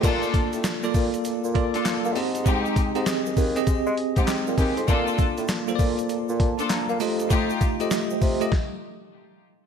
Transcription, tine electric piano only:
0.03 A#3 F4 A4 D5
0.83 A#3 F4 A4 D5
1.55 A#3 F4 A4 D5
2.15 C4 G4 G#4 D#5
2.95 C4 G4 G#4 D#5
3.56 C4 G4 G#4 D#5
4.28 G5
4.58 G#5
4.77 C6
4.88 A#3 F4 A4 D5
5.68 A#3 F4 A4 C5
5.75 D5
6.40 A5
6.70 A#5
6.89 F5
7.00 A3 F4 G4 D#5
7.80 A3 F4 G4 D#5
8.41 A3 F4 G4 D#5

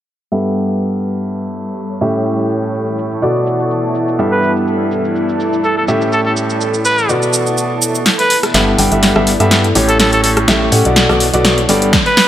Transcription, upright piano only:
0.32 G2 B3 G4 A4 E5
2.01 A2 C#4 G4 A4 E5
3.22 B2 B3 F#4 A4 D5
4.19 G2 B3 G4 A4 E5
5.88 A2 C#4 G4 A4 E5
7.09 B2 B3 F#4 A4 D5
8.54 G2 B3 G4 A4 E5
8.79 G2 B3 G4 A4 G5
8.92 G2 B3 G4 A4 E5
9.16 G2 B3 G4 A4 E5
9.40 G2 B3 G4 A4 E5
9.75 A2 C#4 G4 A4 C#5
10.48 A2 C#4 G4 A4 E5
10.72 C#4 G4 A4 F#5
10.85 B2 B3 F#4 A4 D5
11.09 B2 B3 F#4 A4 D5
11.34 B2 B3 F#4 A4 D5
11.69 G2 B3 G4 A4 D5

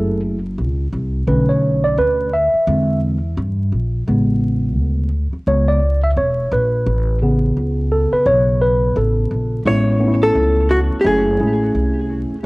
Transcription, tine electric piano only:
Already playing: A3 E4 G#4 A4
1.27 D3 A3 C#4 B4
1.49 C#5
1.84 D5
1.98 B4
2.33 E5
2.68 D3 G#3 C4
4.07 C#3 G#3 B3
5.47 C#3 G#3 B3 C#5
5.68 D5
6.04 E5
6.17 C#5
6.53 B4
7.22 C#3 B3 G#4
7.92 A4
8.13 B4
8.27 C#5
8.62 B4
8.97 A4
9.65 G#3 B3 C#4 E4
9.99 A3 B3 C#4 D#4
10.08 E4
11.04 A3 C#4 E4 G#4
11.39 G#3 C#4 E4 G#4
11.46 A3

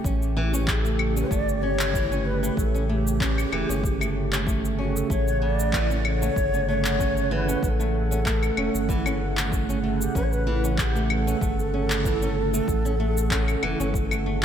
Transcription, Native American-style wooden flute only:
0.68 G#4
0.79 A4
1.30 D5
1.62 C#5
2.25 B4
2.57 A4
2.88 A4
2.93 G4
4.79 F#4
4.96 A4
5.11 C#5
5.43 D5
6.05 C#5
6.69 C#5
7.32 B4
7.63 B4
7.68 A4
9.84 E4
10.01 G4
10.15 B4
10.23 C#5
10.31 B4
10.79 G4 A4
11.11 A4

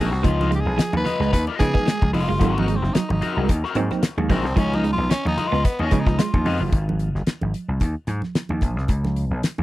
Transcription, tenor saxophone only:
0.06 F#4
0.24 F4
0.55 G4
0.60 G#4
0.97 B4
1.33 B4
1.59 G#4
2.13 F4
2.58 D#4
2.76 C4
2.94 D#4
3.12 D#4
4.31 C4
4.58 C#4
4.75 D#4
4.93 F4
5.11 C#4
5.28 D#4
5.47 F4
5.65 B3
5.82 C#4
6.00 D#4
6.18 F4

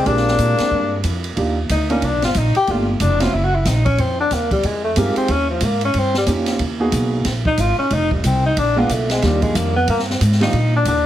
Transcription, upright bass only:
0.06 A#1
0.38 A#2
0.59 muted upright bass stroke
0.71 G2
1.04 F2
1.37 D#2
1.69 D2
2.02 C2
2.13 A#1
2.24 G1
2.35 A#1
2.55 muted upright bass stroke
2.68 G1
3.00 F1
3.33 F#1
3.65 A#1
3.98 F2
4.31 D#2
4.63 F2
4.96 G2
5.16 muted upright bass stroke
5.29 D#2
5.61 G#2
5.94 G2
6.27 F2
6.59 D#2
6.92 B1
7.25 A#1
7.58 G#1
7.78 muted upright bass stroke
7.91 F1
8.24 C2
8.57 A#1
8.89 B1
9.22 D#2
9.55 F2
9.88 G2
10.20 G#2
10.53 A#2
10.85 D#2

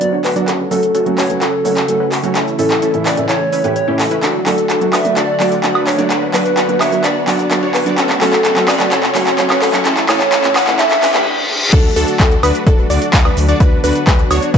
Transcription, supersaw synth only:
0.13 D4 F#4 C#5
0.36 D4 F#4 D5
0.48 C#4 F#4 A4
0.71 C#4 F#4 A4
0.95 C#4 F#4 A4
1.18 C#4 F#4 B4
1.42 C#4 F#4 A4
1.65 C#4 F#4 C#5
2.00 C#4 F#4 B4
2.24 C#4 F#4 C#5
2.35 C#4 E4 A4
2.59 C#4 E4 A4
2.82 C#4 E4 A4
3.06 C#4 E4 B4
3.29 C#4 E4 A4
3.53 C#4 E4 B4
3.64 C#4 E4 B4
3.88 C#4 E4 G4
4.11 C#4 E4 B4
4.23 D4 F#4 A4
4.46 D4 F#4 A4
4.70 D4 F#4 A4
4.93 D4 F#4 B4
5.17 D4 F#4 A4
5.40 D4 F#4 D5
5.75 D4 F#4 B4
5.99 D4 F#4 D5
6.10 D4 F#4 B4
6.34 D4 F#4 B4
6.57 D4 F#4 B4
6.81 D4 F#4 C#5
7.04 D4 F#4 B4
7.28 D4 F#4 D5
7.63 D4 F#4 C#5
7.86 D4 F#4 D5
7.98 C#4 F#4 A4
8.21 C#4 F#4 A4
8.45 C#4 F#4 A4
8.68 C#4 F#4 B4
8.92 C#4 F#4 A4
9.15 C#4 F#4 C#5
9.50 C#4 F#4 B4
9.74 C#4 F#4 C#5
9.85 C#4 E4 A4
10.09 C#4 E4 A4
10.32 C#4 E4 A4
10.56 C#4 E4 B4
10.79 C#4 E4 A4
11.03 C#4 E4 B4
11.14 C#4 E4 B4
11.73 D4 F#4 A4
11.96 D4 F#4 A4
12.20 D4 F#4
12.43 D4 F#4 B4
12.67 D4 F#4 A4
12.90 D4 F#4 D5
13.25 D4 F#4 B4
13.49 D4 F#4 D5
13.60 D4 F#4 B4
13.84 D4 F#4 B4
14.07 D4 F#4 B4
14.31 D4 F#4 C#5
14.54 D4 F#4 B4

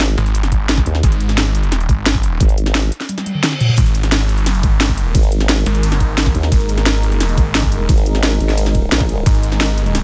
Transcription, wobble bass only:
Already playing: G#1
0.86 D#2
2.41 G#1
5.15 G#1
6.35 D#2
7.89 G#1
8.40 G#1
8.92 A#1

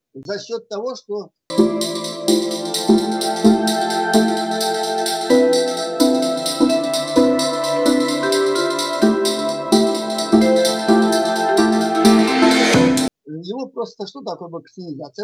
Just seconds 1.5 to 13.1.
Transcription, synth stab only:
1.58 A3 E4 F4 G4
2.28 A3 E4 F4 G4
2.88 A3 E4 F4 G4
3.44 A3 E4 F4 G4
4.14 A3 E4 F4 G4
5.30 C4 D4 E4 B4
6.00 C4 D4 E4 B4
6.60 C4 D4 E4 B4
7.16 C4 D4 E4 B4
7.86 C4 D4 E4 B4
9.02 A3 E4 F4 G4
9.72 A3 E4 F4 G4
10.32 A3 E4 F4 G4
10.88 A3 E4 F4 G4
11.58 A3 E4 F4 G4
12.04 A3 E4 F4 G4
12.18 A3 E4 F4 G4
12.42 A3 E4 F4 A4
12.74 C4 D4 E4 B4

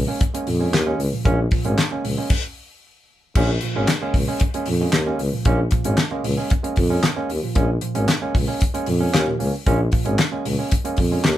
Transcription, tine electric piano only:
0.07 G#3 A#3 C#4
0.34 G#3 A#3 C#4
0.48 A#2 F3
0.59 G#3 A#3 C#4
0.86 G#3 A#3 C#4
1.12 A#2 F3
1.25 G#3 A#3 C#4
1.52 A#2 F3
1.65 G#3 A#3 C#4
1.91 G#3 A#3 C#4
2.04 A#2 F3
2.17 G#3 A#3 C#4
3.36 G#3 A#3 C#4
3.63 A#2 F3
3.76 G#3 A#3 C#4
4.01 G#3 A#3 C#4
4.15 A#2 F3
4.28 G#3 A#3 C#4
4.54 G#3 A#3 C#4
4.68 A#2 F3
4.81 G#3 A#3 C#4
5.06 G#3 A#3 C#4
5.32 A#2 F3
5.46 G#3 A#3 C#4
5.72 A#2 F3
5.85 G#3 A#3 C#4
6.11 G#3 A#3 C#4
6.24 A#2 F3
6.37 G#3 A#3 C#4
6.63 G#3 A#3 C#4
6.78 A#2 F3
6.90 G#3 A#3 C#4
7.16 G#3 A#3 C#4
7.43 A#2 F3
7.55 G#3 A#3 C#4
7.82 A#2 F3
7.95 G#3 A#3 C#4
8.22 G#3 A#3 C#4
8.35 A#2 F3
8.47 G#3 A#3 C#4
8.74 G#3 A#3 C#4
8.87 A#2 F3
9.00 G#3 A#3 C#4
9.13 A#3 C#4
9.27 A#2 F3
9.39 A#3 C#4
9.66 G#3 A#3 C#4
9.93 A#2 F3
10.05 G#3 A#3 C#4
10.32 G#3 A#3 C#4
10.45 A#2 F3
10.58 G#3 A#3 C#4
10.85 G#3 A#3 C#4
10.99 A#2 F3
11.11 G#3 A#3 C#4

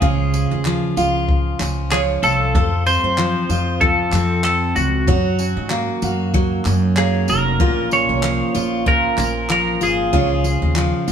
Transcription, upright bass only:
0.02 C#2
0.51 D#2
0.97 C#2
1.60 C#2
2.23 C2
2.55 F2
3.03 F#2
3.49 F2
4.12 F2
4.76 C#2
5.07 F#2
5.57 G#2
6.02 F#2
6.66 F#2
7.28 F1
7.60 A#1
8.09 C2
8.55 A#1
9.18 A#1
9.81 G#1
10.13 C#2
10.62 D#2
11.08 C#2

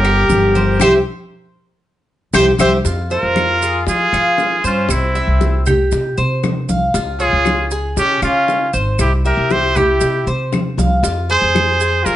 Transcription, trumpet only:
Already playing: G4
0.80 G4
2.34 G4
2.60 G4
3.12 F4
3.87 F4
4.65 C#4
4.91 C4
7.20 F4
7.98 C#4
8.23 C#4
9.01 E4
9.26 G4
9.52 G4
9.78 E4
11.30 G#4
12.03 F4

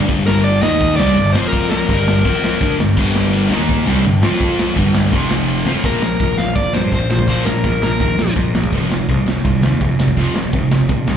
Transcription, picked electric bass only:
0.09 G1
0.62 D#2
0.97 C2
1.16 G1
1.34 F2
1.89 G1
2.25 F2
2.61 D2
2.79 G1
2.97 G1
3.50 D#2
3.86 C2
4.04 G1
4.22 F2
4.76 G1
5.12 F1
5.66 F2
5.84 A#1
6.20 F1
6.37 A#1
6.56 F2
6.73 G2
6.92 A#1
7.09 A#1
7.27 A#1
7.46 A#1
7.64 A#1
7.81 A#1
8.00 D#2
8.18 F2
8.36 F2
8.54 A#1
8.72 F1
9.09 C2
9.26 F1
9.45 C2
9.62 D#2
9.81 F1
9.98 F1
10.17 F1
10.35 F1
10.53 F1
10.71 F1
10.89 A#1
11.07 C2

